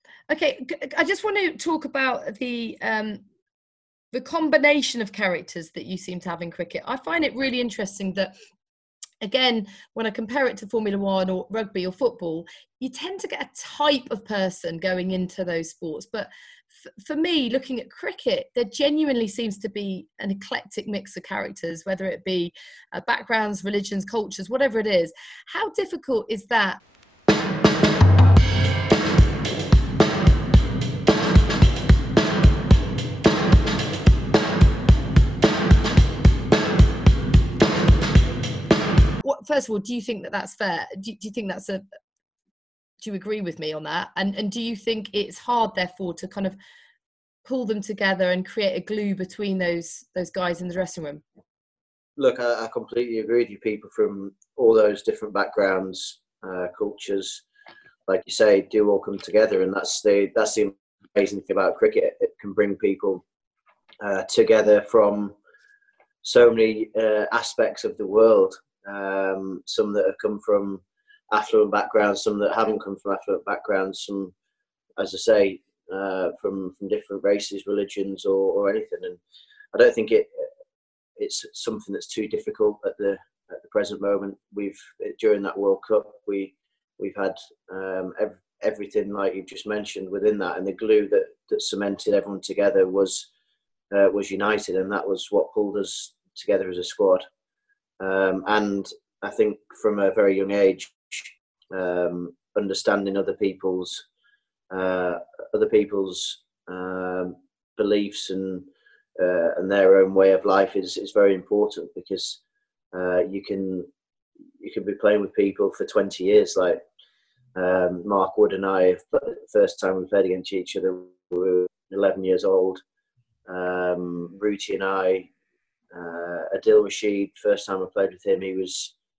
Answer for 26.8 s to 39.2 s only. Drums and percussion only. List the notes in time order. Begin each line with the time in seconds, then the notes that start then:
27.28 snare
27.64 snare
27.83 snare
28.01 floor tom
28.19 floor tom
28.37 kick, crash
28.64 closed hi-hat
28.90 snare, closed hi-hat
29.05 snare
29.18 kick, closed hi-hat
29.45 closed hi-hat
29.59 closed hi-hat
29.72 kick, closed hi-hat
30.00 snare, closed hi-hat
30.27 kick, closed hi-hat
30.54 kick, closed hi-hat
30.81 closed hi-hat
31.07 snare, closed hi-hat
31.22 snare
31.35 kick, closed hi-hat
31.49 snare
31.62 kick, closed hi-hat
31.76 closed hi-hat
31.89 kick, closed hi-hat
32.17 snare, closed hi-hat
32.43 kick, closed hi-hat
32.71 kick, closed hi-hat
32.98 closed hi-hat
33.24 snare, closed hi-hat
33.52 kick, closed hi-hat
33.66 snare
33.79 closed hi-hat
33.93 closed hi-hat
34.06 kick, closed hi-hat
34.34 snare, closed hi-hat
34.61 kick, closed hi-hat
34.89 kick, closed hi-hat
35.16 kick, closed hi-hat
35.42 snare, closed hi-hat
35.71 kick, closed hi-hat
35.84 snare, closed hi-hat
35.97 kick, closed hi-hat
36.25 kick, closed hi-hat
36.52 snare, closed hi-hat
36.79 kick, closed hi-hat
37.06 kick, closed hi-hat
37.34 kick, closed hi-hat
37.60 snare, closed hi-hat
37.75 snare
37.88 kick, closed hi-hat
38.02 snare, closed hi-hat
38.15 kick, closed hi-hat
38.43 closed hi-hat
38.71 snare, closed hi-hat
38.98 kick, closed hi-hat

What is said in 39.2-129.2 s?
What, first of all, do you think that that's fair? Do, do you think that's a do you agree with me on that? And and do you think it's hard, therefore, to kind of pull them together and create a glue between those those guys in the dressing room? look, I, I, completely agree with you. People from all those different backgrounds, uh, cultures, like you say, do all come together, and that's the that's the amazing thing about cricket. It can bring people uh, together from so many uh, aspects of the world. Um, some that have come from affluent backgrounds, some that haven't come from affluent backgrounds, some, as I say, uh, from from different races, religions, or, or anything. And I don't think it it's something that's too difficult at the at the present moment. We've during that World Cup we we've had um, ev- everything like you've just mentioned within that, and the glue that that cemented everyone together was uh, was united, and that was what pulled us together as a squad. Um, and I think from a very young age, um, understanding other people's uh, other people's um, beliefs and uh, and their own way of life is, is very important because uh, you can you can be playing with people for 20 years like um, Mark Wood and I first time we played against each other we were 11 years old. Um, Rooty and I uh, Adil Rashid first time I played with him he was